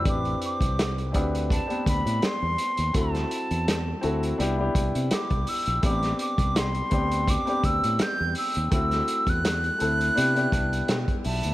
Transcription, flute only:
X:1
M:4/4
L:1/16
Q:"Swing 16ths" 1/4=83
K:Ador
V:1 name="Flute"
d'2 d'4 z2 a2 b2 c'4 | a8 z4 d'2 e'2 | d'2 d'2 c'4 d'2 e'2 g'2 e'2 | e'3 f'8- f'3 a2 |]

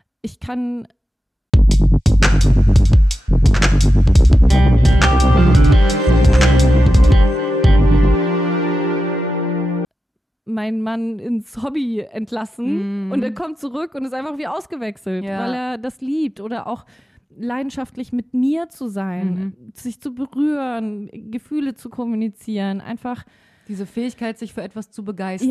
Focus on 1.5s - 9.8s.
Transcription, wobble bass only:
X:1
M:4/4
L:1/8
Q:"Swing 16ths" 1/4=172
K:Gm
V:1 name="Wobble bass" clef=bass
G,,,2 z G,,,4- G,,, | z2 F,,, G,,,4 C,,- | C,,2 B,,, C,,4- C,, | z2 B,,, C,,4- C,, |
G,,, z2 G,,,3 z2 | z8 |]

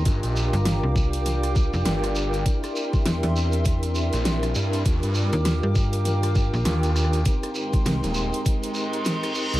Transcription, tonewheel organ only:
X:1
M:4/4
L:1/8
Q:"Swing 16ths" 1/4=100
K:Gphr
V:1 name="Tonewheel organ"
[DFGB]8 | [D=EGB]8 | [DFGB]8 | [CEGB]8 |]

